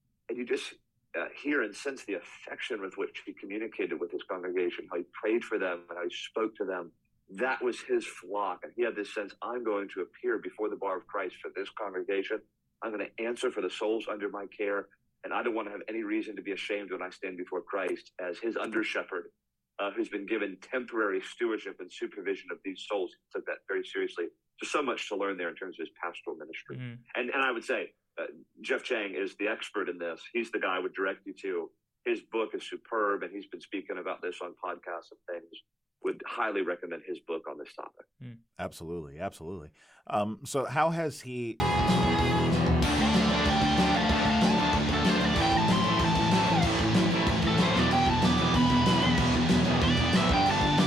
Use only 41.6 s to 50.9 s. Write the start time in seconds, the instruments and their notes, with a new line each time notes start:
Already playing: overdriven electric guitar E2, lead electric guitar G#4 G#5
41.60 overdriven electric guitar B2 E3
41.72 picked electric bass E1
41.79 kick
41.87 picked electric bass B1, snare, open hi-hat
42.03 picked electric bass E1, overdriven electric guitar B2 E3, kick
42.08 overdriven electric guitar E2
42.18 picked electric bass E1, kick, open hi-hat
42.35 picked electric bass E1
42.50 picked electric bass E1, overdriven electric guitar E2 B2, snare
42.55 overdriven electric guitar E3
42.66 picked electric bass E1, floor tom
42.82 picked electric bass D2, distorted electric guitar D3 A3 D4 F4, overdriven electric guitar D3 A3 D4, kick, crash
42.98 picked electric bass D2, overdriven electric guitar D3 A3, lead electric guitar A4 D5, kick, crash
43.14 picked electric bass D2, overdriven electric guitar D3 A3, lead electric guitar A4 D5, snare, crash
43.30 picked electric bass D2, overdriven electric guitar D3 A3 D4, distorted electric guitar D3 A3 D4 F4, lead electric guitar A4 D5, crash
43.45 picked electric bass D2, overdriven electric guitar D3 A3, lead electric guitar D5, kick, crash
43.49 lead electric guitar G5
43.62 picked electric bass D2, overdriven electric guitar D3 A3, lead electric guitar G5, kick, crash
43.66 lead electric guitar D5
43.77 picked electric bass D2, distorted electric guitar D3 A3 D4 F4, overdriven electric guitar D3 A3 D4, snare, crash
43.83 lead electric guitar D5 G5
43.94 picked electric bass D2, overdriven electric guitar D3 A3, lead electric guitar F5 A5, crash
44.09 picked electric bass D2, distorted electric guitar D3 A3 D4 F4, overdriven electric guitar D3 A3 D4, lead electric guitar F5, kick, crash
44.13 lead electric guitar A5
44.25 picked electric bass D2, overdriven electric guitar D3 A3, kick, crash
44.30 lead electric guitar F5 A5
44.41 picked electric bass D2, overdriven electric guitar D3 A3, snare, crash
44.46 lead electric guitar A5
44.58 picked electric bass D2, overdriven electric guitar D3 A3 D4, distorted electric guitar D3 A3 D4 F4, crash
44.73 picked electric bass D2, overdriven electric guitar D3 A3, kick, crash
44.89 picked electric bass D2, overdriven electric guitar D3 A3, kick, crash
44.94 lead electric guitar A4
45.04 picked electric bass D2, distorted electric guitar D3 A3 D4 F4, overdriven electric guitar D3 A3 D4, snare, crash
45.09 lead electric guitar C5
45.20 picked electric bass D2, overdriven electric guitar D3 A3, crash
45.25 lead electric guitar D5
45.35 picked electric bass A1, distorted electric guitar A2 E3 A3 C4 E4, overdriven electric guitar A2 E3 A3, kick, crash
45.42 lead electric guitar G5
45.51 picked electric bass A1, overdriven electric guitar A2 E3, kick, crash
45.57 lead electric guitar A5
45.68 picked electric bass A1, overdriven electric guitar A2 E3, snare, crash
45.72 lead electric guitar C6
45.84 picked electric bass A1, overdriven electric guitar A2 E3 A3, distorted electric guitar A2 E3 A3 C4 E4, crash
45.99 picked electric bass A1, overdriven electric guitar A2 E3, kick, crash
46.05 lead electric guitar A5
46.15 picked electric bass A1, overdriven electric guitar A2 E3, kick, crash
46.30 picked electric bass A1, distorted electric guitar A2 E3 A3, overdriven electric guitar A2 E3 A3, snare, crash
46.34 distorted electric guitar C4 E4
46.47 picked electric bass A1, overdriven electric guitar A2 E3, crash
46.62 picked electric bass A1, distorted electric guitar A2 E3 A3, overdriven electric guitar A2, kick, crash
46.66 overdriven electric guitar E3 A3, distorted electric guitar C4 E4
46.78 picked electric bass A1, overdriven electric guitar A2, kick, crash
46.83 overdriven electric guitar E3
46.94 picked electric bass A1, overdriven electric guitar A2, snare, crash
46.98 overdriven electric guitar E3
47.10 picked electric bass A1, distorted electric guitar A2 E3 A3 C4 E4, overdriven electric guitar A2 E3 A3, crash
47.26 picked electric bass A1, overdriven electric guitar A2 E3, kick, crash
47.42 picked electric bass A1, overdriven electric guitar A2 E3, kick, crash
47.47 lead electric guitar A4
47.58 picked electric bass A1, distorted electric guitar A2 E3 A3 C4 E4, overdriven electric guitar A2 E3 A3, snare, crash
47.62 lead electric guitar C5
47.74 picked electric bass E1, overdriven electric guitar E2 B2 E3, distorted electric guitar E3 G3 B3 E4, snare
47.79 lead electric guitar D5
47.91 picked electric bass E1, overdriven electric guitar E2 B2 E3, lead electric guitar G5, crash
48.06 picked electric bass E1, overdriven electric guitar E2 B2, kick, crash
48.10 lead electric guitar A5
48.22 picked electric bass E1, overdriven electric guitar E2 B2, distorted electric guitar E3 G3 B3 E4, lead electric guitar D6, snare, crash
48.38 picked electric bass E1, overdriven electric guitar E2 B2 E3, crash
48.53 picked electric bass E1, overdriven electric guitar E2 B2, lead electric guitar B5, kick, crash
48.69 picked electric bass E1, overdriven electric guitar E2 B2, distorted electric guitar G3 B3 E4, kick, crash
48.73 distorted electric guitar E3
48.86 picked electric bass E1, overdriven electric guitar E2 B2 E3, snare, crash
49.02 picked electric bass E1, overdriven electric guitar E2 B2, distorted electric guitar E3 G3 B3 E4, crash
49.17 picked electric bass E1, overdriven electric guitar E2 B2 E3, kick, crash
49.33 picked electric bass E1, overdriven electric guitar E2 B2, kick, crash
49.49 picked electric bass E1, overdriven electric guitar E2 B2, distorted electric guitar E3 G3 B3 E4, snare, crash
49.65 picked electric bass E1, overdriven electric guitar E2 B2 E3, crash
49.81 picked electric bass E1, overdriven electric guitar E2 B2, lead electric guitar D5, kick, crash
49.97 picked electric bass E1, overdriven electric guitar E2 B2, distorted electric guitar E3 G3 B3 E4, kick, crash
50.13 picked electric bass A1, overdriven electric guitar E2 B2, snare, crash
50.17 overdriven electric guitar E3, lead electric guitar E5
50.29 picked electric bass G1, distorted electric guitar G2 D3 G3 B3 D4, overdriven electric guitar G2 D3 G3, kick, crash
50.33 lead electric guitar G5
50.46 picked electric bass G1, overdriven electric guitar G2 D3 G3, crash
50.51 lead electric guitar A5
50.61 picked electric bass G1, overdriven electric guitar G2 D3, kick, crash
50.77 picked electric bass G1, distorted electric guitar G2 D3 G3 B3 D4, overdriven electric guitar G2 D3, lead electric guitar D6, snare, crash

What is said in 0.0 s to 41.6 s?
And you just uh, hear and sense the affection with which he communicated with his congregation, how he prayed for them, how he spoke to them. That was his flock. And he had this sense I'm going to appear before the bar of Christ for this congregation. I'm going to answer for the souls under my care. And I don't want to have any reason to be ashamed when I stand before Christ as his under shepherd, uh, who's been given temporary stewardship and supervision of these souls. He took that very seriously. There's so much to learn there in terms of his pastoral ministry. Mm-hmm. And, and I would say uh, Geoff Chang is the expert in this. He's the guy I would direct you to. His book is superb, and he's been speaking about this on podcasts and things. Would highly recommend his book on this topic. Mm. Absolutely, absolutely. Um, so, how has he?